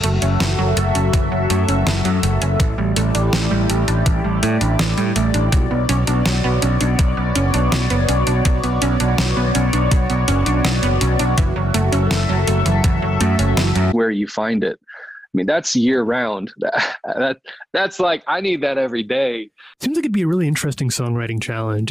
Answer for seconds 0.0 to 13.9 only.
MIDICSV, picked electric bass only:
0, 0, Header, 1, 2, 480
1, 0, Start_track
1, 0, Tempo, 731707
1, 1704, Time_signature, 4, 2, 24, 8
1, 9135, End_track
2, 0, Start_track
2, 0, Title_t, "Picked electric bass"
2, 0, Program_c, 0, 34
2, 24, Note_on_c, 0, 30, 89
2, 114, Note_off_c, 0, 30, 0
2, 144, Note_on_c, 0, 30, 80
2, 234, Note_off_c, 0, 30, 0
2, 263, Note_on_c, 0, 30, 97
2, 353, Note_off_c, 0, 30, 0
2, 384, Note_on_c, 0, 30, 78
2, 474, Note_off_c, 0, 30, 0
2, 502, Note_on_c, 0, 30, 98
2, 593, Note_off_c, 0, 30, 0
2, 623, Note_on_c, 0, 30, 81
2, 713, Note_off_c, 0, 30, 0
2, 745, Note_on_c, 0, 30, 102
2, 834, Note_off_c, 0, 30, 0
2, 864, Note_on_c, 0, 30, 74
2, 954, Note_off_c, 0, 30, 0
2, 983, Note_on_c, 0, 42, 92
2, 1073, Note_off_c, 0, 42, 0
2, 1104, Note_on_c, 0, 30, 78
2, 1194, Note_off_c, 0, 30, 0
2, 1224, Note_on_c, 0, 30, 100
2, 1314, Note_off_c, 0, 30, 0
2, 1344, Note_on_c, 0, 42, 74
2, 1434, Note_off_c, 0, 42, 0
2, 1463, Note_on_c, 0, 30, 89
2, 1553, Note_off_c, 0, 30, 0
2, 1584, Note_on_c, 0, 30, 80
2, 1674, Note_off_c, 0, 30, 0
2, 1704, Note_on_c, 0, 33, 95
2, 1794, Note_off_c, 0, 33, 0
2, 1824, Note_on_c, 0, 33, 73
2, 1913, Note_off_c, 0, 33, 0
2, 1945, Note_on_c, 0, 33, 90
2, 2034, Note_off_c, 0, 33, 0
2, 2065, Note_on_c, 0, 33, 80
2, 2154, Note_off_c, 0, 33, 0
2, 2184, Note_on_c, 0, 33, 101
2, 2274, Note_off_c, 0, 33, 0
2, 2305, Note_on_c, 0, 33, 77
2, 2394, Note_off_c, 0, 33, 0
2, 2425, Note_on_c, 0, 33, 97
2, 2514, Note_off_c, 0, 33, 0
2, 2546, Note_on_c, 0, 33, 80
2, 2635, Note_off_c, 0, 33, 0
2, 2663, Note_on_c, 0, 33, 99
2, 2753, Note_off_c, 0, 33, 0
2, 2786, Note_on_c, 0, 33, 76
2, 2875, Note_off_c, 0, 33, 0
2, 2906, Note_on_c, 0, 45, 94
2, 2995, Note_off_c, 0, 45, 0
2, 3026, Note_on_c, 0, 33, 82
2, 3115, Note_off_c, 0, 33, 0
2, 3145, Note_on_c, 0, 33, 101
2, 3234, Note_off_c, 0, 33, 0
2, 3265, Note_on_c, 0, 45, 74
2, 3354, Note_off_c, 0, 45, 0
2, 3385, Note_on_c, 0, 33, 90
2, 3474, Note_off_c, 0, 33, 0
2, 3505, Note_on_c, 0, 33, 82
2, 3594, Note_off_c, 0, 33, 0
2, 3624, Note_on_c, 0, 35, 96
2, 3713, Note_off_c, 0, 35, 0
2, 3744, Note_on_c, 0, 35, 74
2, 3834, Note_off_c, 0, 35, 0
2, 3865, Note_on_c, 0, 35, 91
2, 3954, Note_off_c, 0, 35, 0
2, 3986, Note_on_c, 0, 35, 82
2, 4075, Note_off_c, 0, 35, 0
2, 4105, Note_on_c, 0, 35, 98
2, 4194, Note_off_c, 0, 35, 0
2, 4227, Note_on_c, 0, 35, 76
2, 4315, Note_off_c, 0, 35, 0
2, 4347, Note_on_c, 0, 35, 97
2, 4435, Note_off_c, 0, 35, 0
2, 4467, Note_on_c, 0, 35, 81
2, 4555, Note_off_c, 0, 35, 0
2, 4584, Note_on_c, 0, 35, 104
2, 4674, Note_off_c, 0, 35, 0
2, 4707, Note_on_c, 0, 35, 75
2, 4795, Note_off_c, 0, 35, 0
2, 4826, Note_on_c, 0, 30, 93
2, 4915, Note_off_c, 0, 30, 0
2, 4946, Note_on_c, 0, 35, 81
2, 5035, Note_off_c, 0, 35, 0
2, 5067, Note_on_c, 0, 35, 99
2, 5155, Note_off_c, 0, 35, 0
2, 5187, Note_on_c, 0, 30, 76
2, 5275, Note_off_c, 0, 30, 0
2, 5306, Note_on_c, 0, 35, 88
2, 5394, Note_off_c, 0, 35, 0
2, 5426, Note_on_c, 0, 35, 79
2, 5515, Note_off_c, 0, 35, 0
2, 5544, Note_on_c, 0, 35, 98
2, 5634, Note_off_c, 0, 35, 0
2, 5667, Note_on_c, 0, 35, 75
2, 5755, Note_off_c, 0, 35, 0
2, 5788, Note_on_c, 0, 35, 89
2, 5875, Note_off_c, 0, 35, 0
2, 5907, Note_on_c, 0, 35, 81
2, 5995, Note_off_c, 0, 35, 0
2, 6026, Note_on_c, 0, 35, 97
2, 6115, Note_off_c, 0, 35, 0
2, 6146, Note_on_c, 0, 35, 75
2, 6234, Note_off_c, 0, 35, 0
2, 6266, Note_on_c, 0, 35, 94
2, 6355, Note_off_c, 0, 35, 0
2, 6385, Note_on_c, 0, 35, 80
2, 6474, Note_off_c, 0, 35, 0
2, 6505, Note_on_c, 0, 35, 103
2, 6594, Note_off_c, 0, 35, 0
2, 6625, Note_on_c, 0, 35, 75
2, 6714, Note_off_c, 0, 35, 0
2, 6745, Note_on_c, 0, 30, 94
2, 6834, Note_off_c, 0, 30, 0
2, 6865, Note_on_c, 0, 35, 81
2, 6954, Note_off_c, 0, 35, 0
2, 6985, Note_on_c, 0, 35, 97
2, 7074, Note_off_c, 0, 35, 0
2, 7105, Note_on_c, 0, 30, 77
2, 7194, Note_off_c, 0, 30, 0
2, 7226, Note_on_c, 0, 35, 92
2, 7315, Note_off_c, 0, 35, 0
2, 7345, Note_on_c, 0, 35, 80
2, 7434, Note_off_c, 0, 35, 0
2, 7585, Note_on_c, 0, 30, 73
2, 7674, Note_off_c, 0, 30, 0
2, 7704, Note_on_c, 0, 30, 90
2, 7794, Note_off_c, 0, 30, 0
2, 7825, Note_on_c, 0, 30, 81
2, 7914, Note_off_c, 0, 30, 0
2, 8065, Note_on_c, 0, 30, 75
2, 8154, Note_off_c, 0, 30, 0
2, 8183, Note_on_c, 0, 30, 94
2, 8273, Note_off_c, 0, 30, 0
2, 8305, Note_on_c, 0, 30, 80
2, 8394, Note_off_c, 0, 30, 0
2, 8424, Note_on_c, 0, 30, 101
2, 8514, Note_off_c, 0, 30, 0
2, 8544, Note_on_c, 0, 30, 73
2, 8634, Note_off_c, 0, 30, 0
2, 8663, Note_on_c, 0, 42, 93
2, 8753, Note_off_c, 0, 42, 0
2, 8783, Note_on_c, 0, 30, 82
2, 8873, Note_off_c, 0, 30, 0
2, 8903, Note_on_c, 0, 30, 100
2, 8993, Note_off_c, 0, 30, 0
2, 9023, Note_on_c, 0, 42, 78
2, 9113, Note_off_c, 0, 42, 0
2, 9135, End_track
0, 0, End_of_file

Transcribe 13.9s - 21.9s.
where you find it. I mean, that's year round. That, that that's like I need that every day. Seems like it'd be a really interesting songwriting challenge.